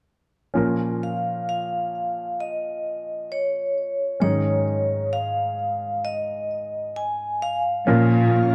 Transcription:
0.54 A#2 F3 C#4 F4 A#4
1.03 F5
1.49 F5
2.40 D#5
3.32 C#5
4.20 G#2 D#3 C#4 D#4 G#4 C#5
5.13 F5
6.05 D#5
6.96 G#5
7.42 F5
7.87 A#2 F3 A#3 C#4 F4 A#4

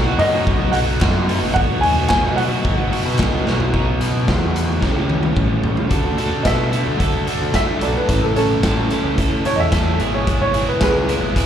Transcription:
Already playing: B1 B2 F#3 F#5
0.05 B3 D#4 F#4
0.19 F#2 F#3 B3 D#4 F#4 D#5, open hi-hat
0.32 B3 D#4 F#4
0.47 kick
0.59 B1 D#4 F#4
0.64 B3
0.71 F#3 B3 F#5, clap, open hi-hat
0.76 D#4 F#4
0.87 B3 D#4 F#4
1.00 F#2 B2 F#3 B3 D#4 F#4, kick, snare, clap
1.28 F#3 B3 D#4 F#4, open hi-hat
1.43 G#1
1.54 B2 F#3 B3 D#4 F#4 F#5, kick
1.81 D#2 F#3 B3 D#4 F#4 G#5, open hi-hat
1.95 B3 D#4 F#4
2.09 B2 F#3 B3 D#4 F#4 G#5, kick, snare, clap
2.23 B2 B3 D#4 F#4
2.36 F#3 B3 D#4 F#4 F#5, open hi-hat
2.50 B3 D#4 F#4
2.65 G#1, kick
2.76 B3 D#4 F#4
2.89 F#3 B3 D#4 F#4, open hi-hat
3.03 B2 B3 D#4 F#4
3.17 C#2 B2 F#3 B3 D#4 F#4, kick, snare, clap
3.45 B1 F#3 B3 D#4 F#4, snare
3.60 floor tom
3.72 B1 B2 F#3 B3 D#4, kick
3.76 F#4
4.00 B2, closed hi-hat
4.28 E2, kick, snare
4.56 closed hi-hat
4.81 A1 A2 E3 G3 C#4 G4, kick, snare
4.96 C#2
5.09 high tom
5.23 high tom
5.36 A1, kick, mid tom
5.63 A1, floor tom
5.77 floor tom
5.89 D2 D3 D4 F#4 A4, kick, closed hi-hat
6.04 D2
6.17 D3 D4 F#4 A4, closed hi-hat
6.43 B2 D3 D4 F#4 A4 D#5 E5, kick, snare, closed hi-hat
6.71 D3 D4 F#4 A4, closed hi-hat
6.86 D2
6.97 D3 D4 F#4 A4, kick, closed hi-hat
7.26 D3 D4 F#4 A4, closed hi-hat
7.41 D2
7.53 D3 D4 F#4 A4 E5, kick, snare, closed hi-hat
7.81 B1 D3 D4 F#4 A4 D5, closed hi-hat
7.97 B4
8.07 A1 A2 A3 C#4 E4 A4, kick, closed hi-hat
8.21 A1 A4
8.35 A2 A3 C#4 E4 A4, closed hi-hat
8.63 A1 A2 A3 C#4 E4 A4, kick, snare, closed hi-hat
8.90 A2 A3 C#4 E4 A4, closed hi-hat
9.04 C#2
9.17 A2 A3 C#4 E4 A4, kick, closed hi-hat
9.45 A2 A3 C#4 E4 A4 C#5, closed hi-hat
9.56 E2 D#5
9.60 E5
9.72 A2 A3 C#4 E4 A4, kick, snare, closed hi-hat
10.00 G#1 G#3 B3 E4 G#4, closed hi-hat
10.15 C#5
10.27 G#3 B3 E4 G#4, kick, closed hi-hat
10.41 G#1 C#5
10.53 G#3 B3 E4 G#4, closed hi-hat
10.69 B4
10.80 C#2 G#3 B3 E4 G#4 B4, kick, snare, closed hi-hat
11.08 G#3 B3 E4 G#4, closed hi-hat
11.22 G#1
11.35 G#3 B3 E4 G#4, kick, closed hi-hat

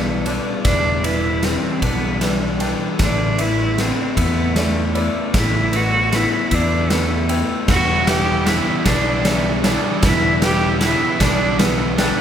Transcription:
Already playing: B1 E3 G3 B3 D4 E4 B4 D5
0.26 E3 G3 B3 D4 E4 B4 D5, ride
0.65 E1 E3 G3 B3 D4 E4 B4, kick, snare, ride
1.04 E3 G3 B3 E4 B4, ride
1.43 E3 G3 B3 C4 E4 B4, snare, ride
1.82 B1 E3 G3 B3 D4 E4 B4, kick, ride
2.21 E3 G3 B4, snare, ride
2.60 E3 G3 B3 D4 E4 B4 G5, ride
2.99 A1 A3 B3 D4 E4 B4, kick, snare, ride
3.38 A3 B3 E4 B4 E5, ride
3.78 A3 B3 C4 E4 B4, snare, ride
4.17 E2 A3 B3 E4 B4, kick, ride
4.56 A3 D5, snare, ride
4.95 A3 B3 E4 B4 D5, ride
5.34 A1 A3 B3 E4 B4, kick, snare, ride
5.73 A3 B3 E4 F#4 B4, ride
6.12 A3 B3 E4 B4, snare, ride
6.51 E2 A3 B3 D4 E4 B4, kick, ride
6.90 A3 B3 B4, snare, ride
7.29 A3 B3 E4 B4 G5, ride
7.68 E1 E3 G3 B3 E4 F#4 B4, kick, snare, crash
8.07 E3 G3 B3 E4 G4 B4 E5, snare, ride
8.47 E3 G3 B3 E4 B4, snare, ride
8.86 B1 E3 G3 B3 D4 E4 B4, kick, snare, ride
9.25 E3 B3 D5, snare, ride
9.64 E3 G3 B3 D4 E4 B4 D5, snare, ride
10.03 E1 E3 G3 B3 E4 B4, kick, snare, ride
10.42 E3 G3 B3 E4 G4 B4, snare, ride
10.80 E3 G3 B3 E4 B4, snare, ride
11.20 B1 E3 G3 B3 D4 E4 B4, kick, snare, ride
11.59 E3 B3 B4, snare, ride
11.98 E3 G3 B3 D4 E4 B4 G5, snare, ride

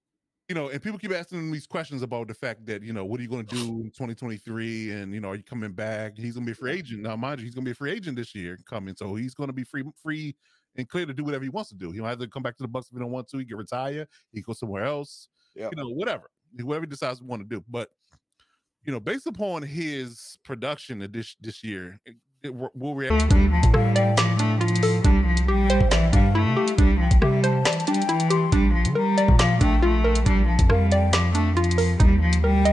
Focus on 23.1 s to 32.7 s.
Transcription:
Already playing: D2 A3 D4 F4 D5 D6, impact
23.10 A4
23.20 closed hi-hat
23.31 D2 G3 D4, kick, closed hi-hat
23.52 F3 A5
23.63 A2, kick, closed hi-hat
23.74 A2 G3 A4 F5, cross-stick
23.96 D5 G5, closed hi-hat
24.17 F3 D6, snare, closed hi-hat
24.39 A3 D4, closed hi-hat
24.61 F3 F4, closed hi-hat
24.68 closed hi-hat
24.76 closed hi-hat
24.83 A4, open hi-hat
25.04 C2 G3 D4, kick, closed hi-hat
25.26 F3
25.37 closed hi-hat
25.48 A#1 G3 G4 G5
25.70 C5, closed hi-hat
25.81 A#1, kick
25.91 E3 D5 E5, snare, closed hi-hat
26.13 G2 G3 D4 F5, kick, closed hi-hat
26.35 A3 E4
26.46 C3
26.57 G4
26.68 closed hi-hat
26.78 C2 G3 D4, kick, closed hi-hat
27.00 F3 G5
27.11 C2, kick, closed hi-hat
27.22 C3 G3 G4 E5, cross-stick
27.44 C5 A5, closed hi-hat
27.65 E3 D5, snare, closed hi-hat
27.73 closed hi-hat
27.80 closed hi-hat
27.87 G3 D4 G5, closed hi-hat
27.94 closed hi-hat
28.02 closed hi-hat
28.09 E3 E4, closed hi-hat
28.20 closed hi-hat
28.30 G4 C6, closed hi-hat
28.52 A#1 G3 D4, kick, closed hi-hat
28.74 F3
28.85 D3, closed hi-hat
28.95 G3 A#4 A#5
29.18 D5, closed hi-hat
29.28 A#2, kick
29.39 F3 F5 D6, snare, closed hi-hat
29.61 A#1 A3 D4 G5, kick, closed hi-hat
29.82 A3 F4
30.04 A#4
30.15 closed hi-hat
30.26 A#1 G3 D4, kick, closed hi-hat
30.48 F3 A5
30.59 F2, kick, closed hi-hat
30.69 F2 G3 A#4 F5, cross-stick
30.92 D5 G5, closed hi-hat
31.13 F3 D6, snare, closed hi-hat
31.35 A3 D4, closed hi-hat
31.57 F3 F4, closed hi-hat
31.64 closed hi-hat
31.71 closed hi-hat
31.78 A#4, open hi-hat
32.00 D#2 G3 D#4, kick, closed hi-hat
32.22 F3
32.33 closed hi-hat
32.44 D2 G3 A#4 G5
32.65 D#5, closed hi-hat

